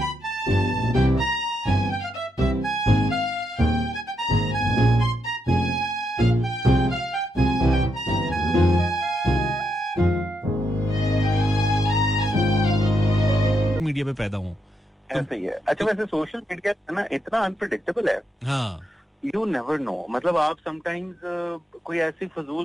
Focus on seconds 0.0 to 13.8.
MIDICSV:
0, 0, Header, 1, 7, 480
1, 0, Start_track
1, 0, Key_signature, -4, "minor"
1, 0, Tempo, 474308
1, 961, Time_signature, 4, 2, 24, 8
1, 10574, Key_signature, -4, "major"
1, 13965, End_track
2, 0, Start_track
2, 0, Title_t, "Bandoneon"
2, 0, Program_c, 0, 23
2, 9, Note_on_c, 0, 83, 85
2, 115, Note_off_c, 0, 83, 0
2, 244, Note_on_c, 0, 81, 79
2, 923, Note_off_c, 0, 81, 0
2, 967, Note_on_c, 0, 79, 78
2, 1074, Note_off_c, 0, 79, 0
2, 1212, Note_on_c, 0, 82, 88
2, 1696, Note_on_c, 0, 80, 67
2, 1705, Note_off_c, 0, 82, 0
2, 1915, Note_off_c, 0, 80, 0
2, 1947, Note_on_c, 0, 79, 75
2, 2050, Note_off_c, 0, 79, 0
2, 2065, Note_on_c, 0, 77, 75
2, 2116, Note_off_c, 0, 77, 0
2, 2184, Note_on_c, 0, 76, 61
2, 2290, Note_off_c, 0, 76, 0
2, 2432, Note_on_c, 0, 76, 70
2, 2537, Note_off_c, 0, 76, 0
2, 2674, Note_on_c, 0, 80, 84
2, 3115, Note_off_c, 0, 80, 0
2, 3150, Note_on_c, 0, 77, 77
2, 3633, Note_on_c, 0, 79, 68
2, 3642, Note_off_c, 0, 77, 0
2, 3964, Note_off_c, 0, 79, 0
2, 3997, Note_on_c, 0, 80, 88
2, 4049, Note_off_c, 0, 80, 0
2, 4123, Note_on_c, 0, 79, 73
2, 4173, Note_off_c, 0, 79, 0
2, 4231, Note_on_c, 0, 82, 75
2, 4563, Note_off_c, 0, 82, 0
2, 4598, Note_on_c, 0, 80, 85
2, 5080, Note_on_c, 0, 84, 86
2, 5086, Note_off_c, 0, 80, 0
2, 5184, Note_off_c, 0, 84, 0
2, 5322, Note_on_c, 0, 82, 84
2, 5426, Note_off_c, 0, 82, 0
2, 5544, Note_on_c, 0, 80, 79
2, 6272, Note_on_c, 0, 77, 80
2, 6282, Note_off_c, 0, 80, 0
2, 6376, Note_off_c, 0, 77, 0
2, 6513, Note_on_c, 0, 79, 80
2, 6950, Note_off_c, 0, 79, 0
2, 6993, Note_on_c, 0, 77, 74
2, 7222, Note_on_c, 0, 79, 83
2, 7230, Note_off_c, 0, 77, 0
2, 7327, Note_off_c, 0, 79, 0
2, 7463, Note_on_c, 0, 80, 73
2, 7821, Note_on_c, 0, 79, 86
2, 7825, Note_off_c, 0, 80, 0
2, 7926, Note_off_c, 0, 79, 0
2, 8057, Note_on_c, 0, 82, 77
2, 8385, Note_off_c, 0, 82, 0
2, 8415, Note_on_c, 0, 80, 78
2, 10054, Note_off_c, 0, 80, 0
2, 13965, End_track
3, 0, Start_track
3, 0, Title_t, "Violin section"
3, 0, Program_c, 1, 48
3, 5, Note_on_c, 1, 83, 67
3, 112, Note_off_c, 1, 83, 0
3, 239, Note_on_c, 1, 81, 76
3, 920, Note_off_c, 1, 81, 0
3, 957, Note_on_c, 1, 79, 61
3, 1067, Note_off_c, 1, 79, 0
3, 1202, Note_on_c, 1, 82, 66
3, 1652, Note_off_c, 1, 82, 0
3, 1683, Note_on_c, 1, 80, 64
3, 1909, Note_off_c, 1, 80, 0
3, 1922, Note_on_c, 1, 79, 62
3, 2036, Note_off_c, 1, 79, 0
3, 2040, Note_on_c, 1, 77, 54
3, 2096, Note_off_c, 1, 77, 0
3, 2176, Note_on_c, 1, 76, 63
3, 2284, Note_off_c, 1, 76, 0
3, 2416, Note_on_c, 1, 76, 55
3, 2524, Note_off_c, 1, 76, 0
3, 2663, Note_on_c, 1, 80, 68
3, 3109, Note_off_c, 1, 80, 0
3, 3141, Note_on_c, 1, 77, 69
3, 3590, Note_off_c, 1, 77, 0
3, 3628, Note_on_c, 1, 79, 68
3, 3962, Note_off_c, 1, 79, 0
3, 3992, Note_on_c, 1, 80, 63
3, 4044, Note_off_c, 1, 80, 0
3, 4123, Note_on_c, 1, 79, 65
3, 4173, Note_off_c, 1, 79, 0
3, 4240, Note_on_c, 1, 82, 76
3, 4568, Note_off_c, 1, 82, 0
3, 4593, Note_on_c, 1, 80, 66
3, 5036, Note_off_c, 1, 80, 0
3, 5063, Note_on_c, 1, 84, 70
3, 5172, Note_off_c, 1, 84, 0
3, 5314, Note_on_c, 1, 82, 66
3, 5420, Note_off_c, 1, 82, 0
3, 5551, Note_on_c, 1, 80, 81
3, 6224, Note_off_c, 1, 80, 0
3, 6266, Note_on_c, 1, 77, 65
3, 6372, Note_off_c, 1, 77, 0
3, 6512, Note_on_c, 1, 79, 79
3, 6949, Note_off_c, 1, 79, 0
3, 6981, Note_on_c, 1, 77, 62
3, 7200, Note_off_c, 1, 77, 0
3, 7223, Note_on_c, 1, 79, 63
3, 7328, Note_off_c, 1, 79, 0
3, 7459, Note_on_c, 1, 80, 72
3, 7788, Note_off_c, 1, 80, 0
3, 7815, Note_on_c, 1, 79, 61
3, 7921, Note_off_c, 1, 79, 0
3, 8050, Note_on_c, 1, 82, 76
3, 8381, Note_off_c, 1, 82, 0
3, 8415, Note_on_c, 1, 80, 70
3, 10055, Note_off_c, 1, 80, 0
3, 11053, Note_on_c, 1, 75, 71
3, 11354, Note_off_c, 1, 75, 0
3, 11381, Note_on_c, 1, 79, 76
3, 11540, Note_off_c, 1, 79, 0
3, 11544, Note_on_c, 1, 80, 90
3, 12022, Note_off_c, 1, 80, 0
3, 12029, Note_on_c, 1, 82, 92
3, 12344, Note_off_c, 1, 82, 0
3, 12357, Note_on_c, 1, 80, 88
3, 12502, Note_on_c, 1, 79, 91
3, 12507, Note_off_c, 1, 80, 0
3, 12795, Note_off_c, 1, 79, 0
3, 12825, Note_on_c, 1, 77, 80
3, 12979, Note_off_c, 1, 77, 0
3, 12989, Note_on_c, 1, 75, 74
3, 13965, Note_off_c, 1, 75, 0
3, 13965, End_track
4, 0, Start_track
4, 0, Title_t, "Clarinet"
4, 0, Program_c, 2, 71
4, 8891, Note_on_c, 2, 75, 53
4, 8997, Note_off_c, 2, 75, 0
4, 9124, Note_on_c, 2, 77, 66
4, 9488, Note_on_c, 2, 75, 68
4, 9503, Note_off_c, 2, 77, 0
4, 9724, Note_on_c, 2, 79, 82
4, 9740, Note_off_c, 2, 75, 0
4, 10089, Note_off_c, 2, 79, 0
4, 10104, Note_on_c, 2, 77, 72
4, 10549, Note_off_c, 2, 77, 0
4, 13441, Note_on_c, 2, 73, 88
4, 13592, Note_off_c, 2, 73, 0
4, 13604, Note_on_c, 2, 72, 83
4, 13929, Note_on_c, 2, 70, 76
4, 13944, Note_off_c, 2, 72, 0
4, 13965, Note_off_c, 2, 70, 0
4, 13965, End_track
5, 0, Start_track
5, 0, Title_t, "String section"
5, 0, Program_c, 3, 48
5, 474, Note_on_c, 3, 59, 45
5, 476, Note_on_c, 3, 65, 40
5, 480, Note_on_c, 3, 67, 47
5, 679, Note_off_c, 3, 59, 0
5, 680, Note_off_c, 3, 65, 0
5, 682, Note_off_c, 3, 67, 0
5, 956, Note_on_c, 3, 60, 58
5, 959, Note_on_c, 3, 64, 62
5, 961, Note_on_c, 3, 67, 68
5, 1162, Note_off_c, 3, 60, 0
5, 1163, Note_off_c, 3, 64, 0
5, 1164, Note_off_c, 3, 67, 0
5, 1685, Note_on_c, 3, 60, 40
5, 1688, Note_on_c, 3, 64, 39
5, 1688, Note_on_c, 3, 67, 49
5, 1888, Note_off_c, 3, 60, 0
5, 1889, Note_off_c, 3, 64, 0
5, 1889, Note_off_c, 3, 67, 0
5, 2414, Note_on_c, 3, 60, 40
5, 2415, Note_on_c, 3, 64, 39
5, 2417, Note_on_c, 3, 67, 46
5, 2617, Note_off_c, 3, 60, 0
5, 2618, Note_off_c, 3, 64, 0
5, 2618, Note_off_c, 3, 67, 0
5, 2896, Note_on_c, 3, 58, 59
5, 2897, Note_on_c, 3, 60, 51
5, 2900, Note_on_c, 3, 68, 63
5, 3099, Note_off_c, 3, 58, 0
5, 3100, Note_off_c, 3, 60, 0
5, 3101, Note_off_c, 3, 68, 0
5, 3625, Note_on_c, 3, 60, 36
5, 3626, Note_on_c, 3, 58, 41
5, 3628, Note_on_c, 3, 68, 43
5, 3826, Note_off_c, 3, 60, 0
5, 3827, Note_off_c, 3, 58, 0
5, 3827, Note_off_c, 3, 68, 0
5, 4346, Note_on_c, 3, 58, 44
5, 4349, Note_on_c, 3, 60, 39
5, 4350, Note_on_c, 3, 68, 51
5, 4547, Note_off_c, 3, 58, 0
5, 4549, Note_off_c, 3, 60, 0
5, 4549, Note_off_c, 3, 68, 0
5, 4824, Note_on_c, 3, 58, 59
5, 4827, Note_on_c, 3, 61, 53
5, 4829, Note_on_c, 3, 68, 62
5, 5027, Note_off_c, 3, 58, 0
5, 5028, Note_off_c, 3, 61, 0
5, 5029, Note_off_c, 3, 68, 0
5, 5542, Note_on_c, 3, 58, 42
5, 5545, Note_on_c, 3, 61, 41
5, 5547, Note_on_c, 3, 68, 50
5, 5745, Note_off_c, 3, 58, 0
5, 5746, Note_off_c, 3, 61, 0
5, 5748, Note_off_c, 3, 68, 0
5, 6264, Note_on_c, 3, 58, 47
5, 6265, Note_on_c, 3, 61, 43
5, 6266, Note_on_c, 3, 68, 50
5, 6462, Note_off_c, 3, 58, 0
5, 6463, Note_off_c, 3, 61, 0
5, 6463, Note_off_c, 3, 68, 0
5, 6735, Note_on_c, 3, 60, 67
5, 6736, Note_on_c, 3, 65, 62
5, 6740, Note_on_c, 3, 68, 65
5, 6937, Note_off_c, 3, 60, 0
5, 6937, Note_off_c, 3, 65, 0
5, 6939, Note_off_c, 3, 68, 0
5, 7451, Note_on_c, 3, 60, 46
5, 7451, Note_on_c, 3, 65, 40
5, 7457, Note_on_c, 3, 68, 49
5, 7652, Note_off_c, 3, 60, 0
5, 7652, Note_off_c, 3, 65, 0
5, 7655, Note_off_c, 3, 68, 0
5, 7688, Note_on_c, 3, 60, 68
5, 7691, Note_on_c, 3, 64, 54
5, 7693, Note_on_c, 3, 67, 66
5, 7889, Note_off_c, 3, 60, 0
5, 7891, Note_off_c, 3, 64, 0
5, 7892, Note_off_c, 3, 67, 0
5, 8166, Note_on_c, 3, 60, 47
5, 8169, Note_on_c, 3, 64, 41
5, 8172, Note_on_c, 3, 67, 49
5, 8367, Note_off_c, 3, 60, 0
5, 8368, Note_off_c, 3, 64, 0
5, 8370, Note_off_c, 3, 67, 0
5, 8642, Note_on_c, 3, 63, 59
5, 8642, Note_on_c, 3, 65, 60
5, 8647, Note_on_c, 3, 68, 67
5, 8844, Note_off_c, 3, 63, 0
5, 8844, Note_off_c, 3, 65, 0
5, 8847, Note_off_c, 3, 68, 0
5, 9361, Note_on_c, 3, 63, 43
5, 9362, Note_on_c, 3, 65, 40
5, 9364, Note_on_c, 3, 68, 44
5, 9565, Note_off_c, 3, 63, 0
5, 9565, Note_off_c, 3, 65, 0
5, 9566, Note_off_c, 3, 68, 0
5, 10083, Note_on_c, 3, 63, 45
5, 10085, Note_on_c, 3, 65, 37
5, 10088, Note_on_c, 3, 68, 48
5, 10291, Note_off_c, 3, 63, 0
5, 10292, Note_off_c, 3, 65, 0
5, 10293, Note_off_c, 3, 68, 0
5, 10568, Note_on_c, 3, 58, 57
5, 10571, Note_on_c, 3, 60, 55
5, 10573, Note_on_c, 3, 68, 69
5, 12399, Note_off_c, 3, 58, 0
5, 12401, Note_off_c, 3, 60, 0
5, 12402, Note_off_c, 3, 68, 0
5, 12491, Note_on_c, 3, 61, 59
5, 12492, Note_on_c, 3, 63, 60
5, 12493, Note_on_c, 3, 65, 70
5, 13965, Note_off_c, 3, 61, 0
5, 13965, Note_off_c, 3, 63, 0
5, 13965, Note_off_c, 3, 65, 0
5, 13965, End_track
6, 0, Start_track
6, 0, Title_t, "Grand piano"
6, 0, Program_c, 4, 0
6, 469, Note_on_c, 4, 53, 39
6, 472, Note_on_c, 4, 43, 47
6, 473, Note_on_c, 4, 59, 39
6, 474, Note_on_c, 4, 62, 37
6, 475, Note_on_c, 4, 31, 50
6, 477, Note_on_c, 4, 67, 41
6, 676, Note_off_c, 4, 53, 0
6, 678, Note_off_c, 4, 43, 0
6, 678, Note_off_c, 4, 59, 0
6, 679, Note_off_c, 4, 31, 0
6, 679, Note_off_c, 4, 62, 0
6, 680, Note_off_c, 4, 67, 0
6, 781, Note_on_c, 4, 33, 43
6, 837, Note_on_c, 4, 34, 47
6, 841, Note_off_c, 4, 33, 0
6, 897, Note_on_c, 4, 35, 53
6, 899, Note_off_c, 4, 34, 0
6, 955, Note_on_c, 4, 55, 54
6, 956, Note_on_c, 4, 36, 65
6, 956, Note_on_c, 4, 48, 64
6, 956, Note_on_c, 4, 52, 56
6, 959, Note_on_c, 4, 60, 56
6, 960, Note_off_c, 4, 35, 0
6, 960, Note_on_c, 4, 67, 60
6, 1161, Note_off_c, 4, 36, 0
6, 1161, Note_off_c, 4, 52, 0
6, 1161, Note_off_c, 4, 55, 0
6, 1162, Note_off_c, 4, 48, 0
6, 1163, Note_off_c, 4, 60, 0
6, 1163, Note_off_c, 4, 67, 0
6, 1682, Note_on_c, 4, 52, 34
6, 1685, Note_on_c, 4, 55, 32
6, 1685, Note_on_c, 4, 67, 36
6, 1687, Note_on_c, 4, 31, 42
6, 1687, Note_on_c, 4, 43, 41
6, 1687, Note_on_c, 4, 60, 35
6, 1886, Note_off_c, 4, 52, 0
6, 1888, Note_off_c, 4, 55, 0
6, 1888, Note_off_c, 4, 67, 0
6, 1889, Note_off_c, 4, 31, 0
6, 1889, Note_off_c, 4, 43, 0
6, 1889, Note_off_c, 4, 60, 0
6, 2411, Note_on_c, 4, 52, 38
6, 2414, Note_on_c, 4, 55, 37
6, 2415, Note_on_c, 4, 36, 47
6, 2415, Note_on_c, 4, 48, 47
6, 2416, Note_on_c, 4, 60, 36
6, 2419, Note_on_c, 4, 67, 46
6, 2616, Note_off_c, 4, 52, 0
6, 2617, Note_off_c, 4, 55, 0
6, 2618, Note_off_c, 4, 36, 0
6, 2618, Note_off_c, 4, 48, 0
6, 2618, Note_off_c, 4, 60, 0
6, 2620, Note_off_c, 4, 67, 0
6, 2898, Note_on_c, 4, 51, 54
6, 2898, Note_on_c, 4, 58, 46
6, 2899, Note_on_c, 4, 60, 52
6, 2900, Note_on_c, 4, 44, 64
6, 2901, Note_on_c, 4, 32, 62
6, 2904, Note_on_c, 4, 68, 63
6, 3100, Note_off_c, 4, 51, 0
6, 3100, Note_off_c, 4, 58, 0
6, 3101, Note_off_c, 4, 44, 0
6, 3101, Note_off_c, 4, 60, 0
6, 3102, Note_off_c, 4, 32, 0
6, 3103, Note_off_c, 4, 68, 0
6, 3627, Note_on_c, 4, 58, 33
6, 3628, Note_on_c, 4, 51, 38
6, 3629, Note_on_c, 4, 27, 43
6, 3629, Note_on_c, 4, 60, 31
6, 3631, Note_on_c, 4, 39, 43
6, 3632, Note_on_c, 4, 68, 40
6, 3827, Note_off_c, 4, 58, 0
6, 3828, Note_off_c, 4, 27, 0
6, 3828, Note_off_c, 4, 51, 0
6, 3828, Note_off_c, 4, 60, 0
6, 3829, Note_off_c, 4, 39, 0
6, 3830, Note_off_c, 4, 68, 0
6, 4342, Note_on_c, 4, 51, 42
6, 4347, Note_on_c, 4, 58, 37
6, 4348, Note_on_c, 4, 32, 53
6, 4350, Note_on_c, 4, 44, 46
6, 4351, Note_on_c, 4, 60, 35
6, 4352, Note_on_c, 4, 68, 44
6, 4545, Note_off_c, 4, 51, 0
6, 4548, Note_off_c, 4, 58, 0
6, 4549, Note_off_c, 4, 32, 0
6, 4549, Note_off_c, 4, 44, 0
6, 4550, Note_off_c, 4, 60, 0
6, 4550, Note_off_c, 4, 68, 0
6, 4651, Note_on_c, 4, 31, 40
6, 4706, Note_on_c, 4, 32, 53
6, 4708, Note_off_c, 4, 31, 0
6, 4764, Note_on_c, 4, 33, 55
6, 4766, Note_off_c, 4, 32, 0
6, 4824, Note_on_c, 4, 53, 59
6, 4825, Note_off_c, 4, 33, 0
6, 4826, Note_on_c, 4, 58, 50
6, 4827, Note_on_c, 4, 46, 70
6, 4828, Note_on_c, 4, 61, 55
6, 4828, Note_on_c, 4, 68, 65
6, 4829, Note_on_c, 4, 34, 67
6, 5027, Note_off_c, 4, 53, 0
6, 5027, Note_off_c, 4, 58, 0
6, 5028, Note_off_c, 4, 46, 0
6, 5028, Note_off_c, 4, 61, 0
6, 5028, Note_off_c, 4, 68, 0
6, 5029, Note_off_c, 4, 34, 0
6, 5538, Note_on_c, 4, 53, 37
6, 5541, Note_on_c, 4, 29, 46
6, 5541, Note_on_c, 4, 41, 46
6, 5541, Note_on_c, 4, 58, 31
6, 5543, Note_on_c, 4, 61, 34
6, 5543, Note_on_c, 4, 68, 44
6, 5743, Note_off_c, 4, 53, 0
6, 5745, Note_off_c, 4, 29, 0
6, 5745, Note_off_c, 4, 41, 0
6, 5745, Note_off_c, 4, 58, 0
6, 5746, Note_off_c, 4, 61, 0
6, 5746, Note_off_c, 4, 68, 0
6, 6259, Note_on_c, 4, 53, 44
6, 6260, Note_on_c, 4, 46, 53
6, 6261, Note_on_c, 4, 61, 38
6, 6262, Note_on_c, 4, 34, 49
6, 6262, Note_on_c, 4, 58, 40
6, 6263, Note_on_c, 4, 68, 49
6, 6460, Note_off_c, 4, 46, 0
6, 6460, Note_off_c, 4, 53, 0
6, 6461, Note_off_c, 4, 34, 0
6, 6461, Note_off_c, 4, 58, 0
6, 6461, Note_off_c, 4, 61, 0
6, 6462, Note_off_c, 4, 68, 0
6, 6731, Note_on_c, 4, 53, 63
6, 6733, Note_on_c, 4, 56, 60
6, 6734, Note_on_c, 4, 48, 64
6, 6735, Note_on_c, 4, 36, 66
6, 6737, Note_on_c, 4, 68, 65
6, 6738, Note_on_c, 4, 60, 55
6, 6935, Note_off_c, 4, 53, 0
6, 6936, Note_off_c, 4, 48, 0
6, 6936, Note_off_c, 4, 56, 0
6, 6937, Note_off_c, 4, 36, 0
6, 6937, Note_off_c, 4, 68, 0
6, 6938, Note_off_c, 4, 60, 0
6, 7449, Note_on_c, 4, 36, 47
6, 7449, Note_on_c, 4, 48, 46
6, 7450, Note_on_c, 4, 56, 36
6, 7451, Note_on_c, 4, 53, 37
6, 7452, Note_on_c, 4, 60, 37
6, 7456, Note_on_c, 4, 68, 41
6, 7651, Note_off_c, 4, 36, 0
6, 7651, Note_off_c, 4, 48, 0
6, 7651, Note_off_c, 4, 56, 0
6, 7652, Note_off_c, 4, 53, 0
6, 7652, Note_off_c, 4, 60, 0
6, 7654, Note_off_c, 4, 68, 0
6, 7687, Note_on_c, 4, 52, 65
6, 7687, Note_on_c, 4, 55, 54
6, 7689, Note_on_c, 4, 36, 62
6, 7690, Note_on_c, 4, 48, 70
6, 7694, Note_on_c, 4, 67, 63
6, 7695, Note_on_c, 4, 60, 55
6, 7889, Note_off_c, 4, 52, 0
6, 7889, Note_off_c, 4, 55, 0
6, 7890, Note_off_c, 4, 36, 0
6, 7890, Note_off_c, 4, 48, 0
6, 7892, Note_off_c, 4, 67, 0
6, 7893, Note_off_c, 4, 60, 0
6, 8162, Note_on_c, 4, 52, 40
6, 8165, Note_on_c, 4, 43, 51
6, 8166, Note_on_c, 4, 31, 53
6, 8166, Note_on_c, 4, 55, 37
6, 8166, Note_on_c, 4, 60, 37
6, 8170, Note_on_c, 4, 67, 44
6, 8364, Note_off_c, 4, 52, 0
6, 8366, Note_off_c, 4, 43, 0
6, 8366, Note_off_c, 4, 55, 0
6, 8366, Note_off_c, 4, 60, 0
6, 8367, Note_off_c, 4, 31, 0
6, 8368, Note_off_c, 4, 67, 0
6, 8464, Note_on_c, 4, 38, 42
6, 8524, Note_off_c, 4, 38, 0
6, 8527, Note_on_c, 4, 39, 48
6, 8579, Note_on_c, 4, 40, 61
6, 8585, Note_off_c, 4, 39, 0
6, 8638, Note_on_c, 4, 51, 58
6, 8640, Note_on_c, 4, 56, 56
6, 8641, Note_off_c, 4, 40, 0
6, 8641, Note_on_c, 4, 41, 64
6, 8643, Note_on_c, 4, 53, 69
6, 8645, Note_on_c, 4, 60, 49
6, 8648, Note_on_c, 4, 65, 65
6, 8842, Note_off_c, 4, 51, 0
6, 8843, Note_off_c, 4, 41, 0
6, 8843, Note_off_c, 4, 56, 0
6, 8844, Note_off_c, 4, 53, 0
6, 8846, Note_off_c, 4, 60, 0
6, 8847, Note_off_c, 4, 65, 0
6, 9363, Note_on_c, 4, 51, 38
6, 9364, Note_on_c, 4, 36, 47
6, 9365, Note_on_c, 4, 48, 41
6, 9365, Note_on_c, 4, 56, 35
6, 9365, Note_on_c, 4, 60, 33
6, 9368, Note_on_c, 4, 65, 44
6, 9565, Note_off_c, 4, 51, 0
6, 9566, Note_off_c, 4, 36, 0
6, 9566, Note_off_c, 4, 60, 0
6, 9567, Note_off_c, 4, 48, 0
6, 9567, Note_off_c, 4, 56, 0
6, 9568, Note_off_c, 4, 65, 0
6, 10084, Note_on_c, 4, 51, 37
6, 10086, Note_on_c, 4, 56, 35
6, 10089, Note_on_c, 4, 53, 47
6, 10090, Note_on_c, 4, 41, 43
6, 10091, Note_on_c, 4, 60, 36
6, 10091, Note_on_c, 4, 65, 44
6, 10291, Note_off_c, 4, 51, 0
6, 10292, Note_off_c, 4, 56, 0
6, 10294, Note_off_c, 4, 41, 0
6, 10294, Note_off_c, 4, 53, 0
6, 10295, Note_off_c, 4, 60, 0
6, 10295, Note_off_c, 4, 65, 0
6, 10556, Note_on_c, 4, 51, 49
6, 10569, Note_on_c, 4, 58, 43
6, 10576, Note_on_c, 4, 44, 55
6, 10578, Note_on_c, 4, 32, 58
6, 10584, Note_on_c, 4, 60, 45
6, 10597, Note_on_c, 4, 68, 49
6, 12393, Note_off_c, 4, 51, 0
6, 12400, Note_off_c, 4, 58, 0
6, 12403, Note_off_c, 4, 44, 0
6, 12404, Note_off_c, 4, 32, 0
6, 12407, Note_off_c, 4, 60, 0
6, 12414, Note_off_c, 4, 68, 0
6, 12473, Note_on_c, 4, 51, 47
6, 12484, Note_on_c, 4, 56, 42
6, 12491, Note_on_c, 4, 32, 61
6, 12492, Note_on_c, 4, 44, 56
6, 12499, Note_on_c, 4, 61, 49
6, 12513, Note_on_c, 4, 65, 53
6, 13965, Note_off_c, 4, 32, 0
6, 13965, Note_off_c, 4, 44, 0
6, 13965, Note_off_c, 4, 51, 0
6, 13965, Note_off_c, 4, 56, 0
6, 13965, Note_off_c, 4, 61, 0
6, 13965, Note_off_c, 4, 65, 0
6, 13965, End_track
7, 0, Start_track
7, 0, Title_t, "Double bass"
7, 0, Program_c, 5, 43
7, 479, Note_on_c, 5, 31, 49
7, 681, Note_off_c, 5, 31, 0
7, 719, Note_on_c, 5, 34, 49
7, 950, Note_off_c, 5, 34, 0
7, 956, Note_on_c, 5, 36, 77
7, 1162, Note_off_c, 5, 36, 0
7, 1681, Note_on_c, 5, 31, 53
7, 1886, Note_off_c, 5, 31, 0
7, 2410, Note_on_c, 5, 36, 48
7, 2615, Note_off_c, 5, 36, 0
7, 2902, Note_on_c, 5, 32, 78
7, 3102, Note_off_c, 5, 32, 0
7, 3631, Note_on_c, 5, 39, 54
7, 3829, Note_off_c, 5, 39, 0
7, 4348, Note_on_c, 5, 32, 49
7, 4548, Note_off_c, 5, 32, 0
7, 4585, Note_on_c, 5, 32, 52
7, 4817, Note_off_c, 5, 32, 0
7, 4823, Note_on_c, 5, 34, 77
7, 5026, Note_off_c, 5, 34, 0
7, 5540, Note_on_c, 5, 29, 51
7, 5744, Note_off_c, 5, 29, 0
7, 6257, Note_on_c, 5, 34, 53
7, 6459, Note_off_c, 5, 34, 0
7, 6731, Note_on_c, 5, 36, 85
7, 6934, Note_off_c, 5, 36, 0
7, 7449, Note_on_c, 5, 36, 50
7, 7651, Note_off_c, 5, 36, 0
7, 7690, Note_on_c, 5, 36, 85
7, 7890, Note_off_c, 5, 36, 0
7, 8167, Note_on_c, 5, 31, 47
7, 8367, Note_off_c, 5, 31, 0
7, 8402, Note_on_c, 5, 39, 53
7, 8631, Note_off_c, 5, 39, 0
7, 8637, Note_on_c, 5, 41, 83
7, 8842, Note_off_c, 5, 41, 0
7, 9363, Note_on_c, 5, 36, 51
7, 9565, Note_off_c, 5, 36, 0
7, 10082, Note_on_c, 5, 41, 51
7, 10290, Note_off_c, 5, 41, 0
7, 10563, Note_on_c, 5, 32, 66
7, 12397, Note_off_c, 5, 32, 0
7, 12499, Note_on_c, 5, 32, 73
7, 13965, Note_off_c, 5, 32, 0
7, 13965, End_track
0, 0, End_of_file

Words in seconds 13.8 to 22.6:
मीडिया पे पैदा हूँ। ऐसे ही है। अच्छा वैसे सोशल मीडिया ना इतना अनप्रडिक्टेबल है। हाँ। यू नेवर नो मतलब आप समटाइम्स कोई ऐसी फजूल